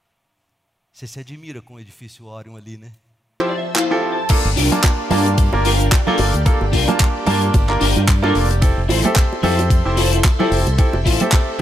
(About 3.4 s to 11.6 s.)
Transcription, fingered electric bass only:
4.30 muted fingered electric bass stroke
4.45 G1
4.57 C2
5.11 G2
5.53 G1
6.19 G1
6.34 D2
6.46 muted fingered electric bass stroke
6.61 G1
6.73 C2
7.27 G2
7.54 G1
7.81 G1
7.96 G2
8.35 F1
8.78 F1
8.89 A1
9.44 F2
9.86 F1
10.52 F1
10.67 C2
10.94 F1
11.06 A1

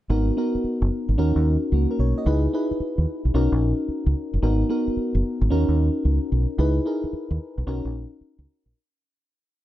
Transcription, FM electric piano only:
0.10 B3 D#4 F#4 A#4
0.37 B3 D#4 F#4 A#4
1.18 C#4 D#4 F#4 A#4
1.73 A#3 F#4
1.91 C#4 A#4
2.00 C#5
2.18 F#4 D#5
2.26 D#4 E4 G#4 B4
2.53 D#4 E4 G#4 B4
3.34 C#4 D#4 F#4 A#4
4.42 B3 D#4 F#4 A#4
4.69 B3 D#4 F#4 A#4
5.50 C#4 D#4 F#4 A#4
6.59 D#4 E4 G#4 B4
6.85 D#4 E4 G#4 A#4
7.67 C#4 D#4 F#4 A#4

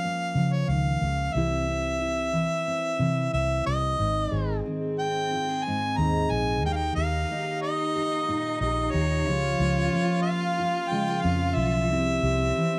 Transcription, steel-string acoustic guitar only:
Already playing: F3 C#4
0.05 A#3
0.37 F3
0.70 D#3
1.02 C#3
1.34 C3 E3 C4 E4 G4
1.69 C4
2.01 E4
2.32 E3
2.67 C4
2.99 E3
3.33 C4
3.65 G4
3.98 G#2 D#4
4.31 G#4
4.65 D#3 C4
5.33 F4
5.49 G#4
5.67 G#2 C4
6.00 D#4
6.33 G#4
6.65 D#3 G4
6.98 G4
7.31 A#3 D#4
7.96 G4
8.28 A#2 D#4
8.63 G4
8.95 G4
9.28 C#3 C#4
9.61 F4
9.93 F3 A#3
10.59 F4
10.91 C#3 G#3
11.08 A#3
11.25 C#4
11.58 F4
11.90 C3 E4
12.24 G4
12.56 E3 C4

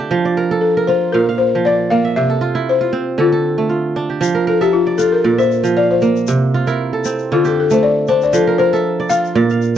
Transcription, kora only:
Already playing: D3 A3 C4 D4 F4 A4
0.00 G4
0.11 F3
0.25 D5
0.37 A#4
0.51 A4
0.77 A#4
0.88 F4
1.14 A#2 F5
1.29 F5
1.55 F3
1.66 D5
1.91 A#3
2.05 E5
2.17 C3
2.30 A4
2.41 F4
2.55 E4
2.81 F4
2.93 C4
3.18 D3 A4
3.32 A4
3.58 A3
3.69 F4
3.96 D4
4.10 G4
4.21 F3
4.35 A#4
4.47 A#4
4.61 A4 E5
4.87 D5
4.99 F4
5.24 A#2 D5
5.38 E5
5.64 F3
5.76 F5
6.02 A#3
6.28 C3
6.54 F4
6.67 E4 A#4
6.93 A4
7.05 C4
7.32 D3 F4
7.45 G4
7.71 A3
8.08 D4
8.33 F3
8.47 A#4
8.59 A#4
8.73 A4 E5
9.00 D5
9.10 F4
9.35 A#2 D5
9.51 F5

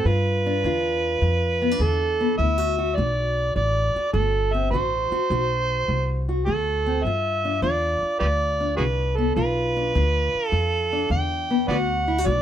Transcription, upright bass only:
0.05 G2
0.64 E2
1.22 F2
1.80 E2
2.39 D2
2.98 B1
3.56 A1
3.95 muted upright bass stroke
4.14 G1
4.71 A1
5.11 muted upright bass stroke
5.30 B1
5.88 C2
6.48 D2
7.05 G2
7.62 E2
8.01 muted upright bass stroke
8.21 D2
8.78 C2
9.36 B1
9.95 D2
10.34 muted upright bass stroke
10.52 F2
11.10 E2
11.68 D2
12.26 B1

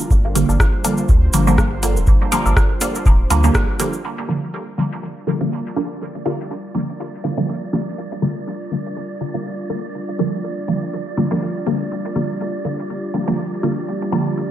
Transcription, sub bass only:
0.11 G1
0.49 G1
1.09 D2
1.34 G1
1.97 D1
2.46 G1
3.06 D1
3.30 D2
3.55 G1

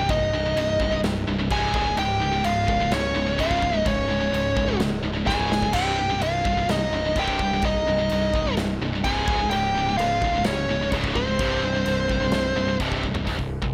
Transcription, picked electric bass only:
0.09 C1
0.32 C1
0.56 C1
0.80 C1
1.03 C1
1.27 C1
1.51 C1
1.74 C#1
1.98 C#1
2.45 C#1
2.68 C#1
2.92 C#1
3.15 C#1
3.39 C#1
3.62 C#1
3.86 C#1
4.09 C#1
4.33 C#1
4.57 C#1
4.79 C#1
5.03 C#1
5.27 C#1
5.50 C#1
5.74 C1
6.20 C1
6.45 C1
6.68 C1
6.91 C1
7.16 C1
7.39 C1
7.63 C1
7.87 C1
8.10 C1
8.34 C1
8.57 C1
8.80 C1
9.04 C1
9.28 C#1
9.50 C#1
9.99 C#1
10.22 C#1
10.46 C#1
10.69 C#1
10.92 C#1
11.15 C#1
11.40 C1
11.62 C1
11.85 C1
12.10 C1
12.33 C1
12.55 C1
12.80 C1
13.03 C1
13.27 C1
13.39 C1
13.62 C1

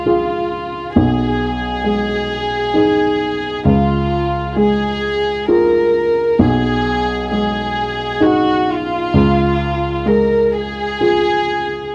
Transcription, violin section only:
Already playing: F4
0.98 G#4
3.68 F4
4.60 G#4
5.50 A#4
6.43 G#4
7.32 G#4
8.24 F#4
8.70 F4
10.09 A#4
10.53 G#4

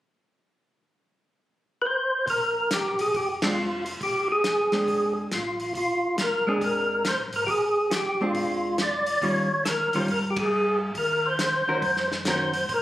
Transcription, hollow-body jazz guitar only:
3.43 G#3 C4 D4
4.72 G#3 C4 D4
6.47 G#3 C4 D4
8.21 G#3 C4 D4
9.22 D#3 G3 C#4 F4
9.94 D#3 G3 C#4 F4
11.68 D#3 C#4 F#4 A#4
12.27 D#3 C#4 F#4 A#4

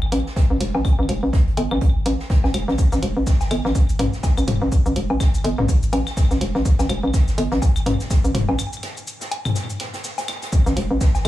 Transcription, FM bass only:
0.12 A1
0.50 A1
0.61 E1
0.75 A1
0.99 A1
1.09 E1
1.23 A1
1.57 G1
1.71 A1
2.06 A1
2.44 A1
2.54 E1
2.68 A1
2.92 A1
3.02 E1
3.17 A1
3.51 G1
3.65 A1
3.99 A1
4.38 A1
4.48 E1
4.62 A1
4.86 A1
4.96 E1
5.10 A1
5.44 G1
5.58 A1
5.93 A1
6.31 A1
6.41 E1
6.55 A1
6.79 A1
6.89 E1
7.03 A1
7.38 G1
7.52 A1
7.86 A1
8.24 A1
8.35 E1
8.49 A1
10.66 A1
10.77 E1
10.91 A1

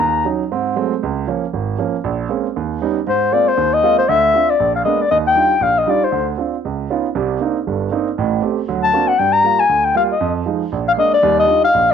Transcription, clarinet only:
Already playing: A#5
3.09 C5
3.33 D5
3.48 C5
3.74 D#5
3.98 C5
4.09 E5
4.50 D5
4.76 F5
4.85 D#5
5.02 D5
5.11 D#5
5.27 G5
5.63 F5
5.78 D#5
5.90 D5
6.04 C5
8.83 A5
9.08 F#5
9.19 G5
9.33 A#5
9.60 G#5
9.85 G5
9.97 F5
10.12 D#5
10.88 F5
10.98 D#5
11.14 D5
11.39 D#5
11.64 F5

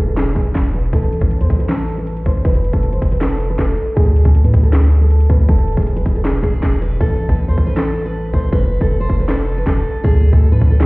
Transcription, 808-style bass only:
0.00 E1
0.36 E1
0.55 E1
0.93 A1
1.22 A1
1.40 E2
1.50 A1
2.26 A1
2.45 F1
2.73 F1
3.02 F1
3.59 F1
3.97 D2
4.25 D2
4.44 A2
4.54 D2
5.30 D2
5.49 E1
5.77 E1
6.06 E1
6.44 E1
6.63 E1
7.01 A1
7.29 A1
7.48 E2
7.58 A1
8.34 A1
8.53 F1
8.81 F1
9.10 F1
9.67 F1
10.04 D2
10.33 D2
10.52 A2
10.61 D2

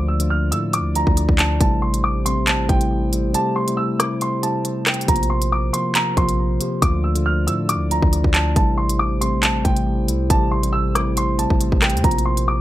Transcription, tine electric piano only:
Already playing: D3 F3 A3 F4
0.19 D3 F3 A3 F4
0.51 D3 F3 A3 E4
0.94 D3 F3 A3 F4
1.59 C3 G3 A3 E4
2.24 C3 G3 A3 C4
2.68 C3 G3 A3 E4
3.12 C3 G3 A3 E4
3.33 C3 G3 A3 G4
3.67 C3 G3 A3 E4
3.98 C3 G3 A3 E4
4.42 C3 G3 A3 E4
5.07 C3 F3 A#3 F4
5.73 C3 F3 A#3 F4
6.16 C3 F3 A#3 F4
6.59 C3 F3 A#3 G4
6.81 D3 F3 A3 F4
7.15 D3 F3 A3 F4
7.47 D3 F3 A3 E4
7.90 D3 F3 A3 F4
8.55 C3 G3 A3 E4
9.20 C3 G3 A3 C4
9.64 C3 G3 A3 E4
10.07 C3 G3 A3 E4
10.28 C3 G3 A3 G4
10.62 C3 G3 A3 E4
10.94 C3 G3 A3 E4
11.37 C3 G3 A3 E4
12.03 C3 F3 A#3 F4

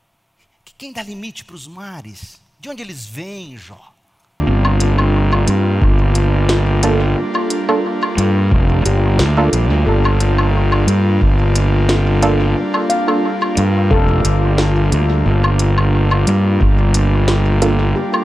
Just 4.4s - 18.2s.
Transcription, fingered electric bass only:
4.47 G1
5.48 G2
5.82 G1
8.18 G2
8.51 F1
8.85 G1
9.19 D2
9.53 A#1
9.71 D2
9.86 G1
10.87 G2
11.21 G1
13.57 G2
13.91 F1
14.25 G1
14.92 D2
15.26 G1
16.27 G2
16.61 G1

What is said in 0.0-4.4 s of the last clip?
Quem dá limite para os mares? De onde eles vêm, Jó?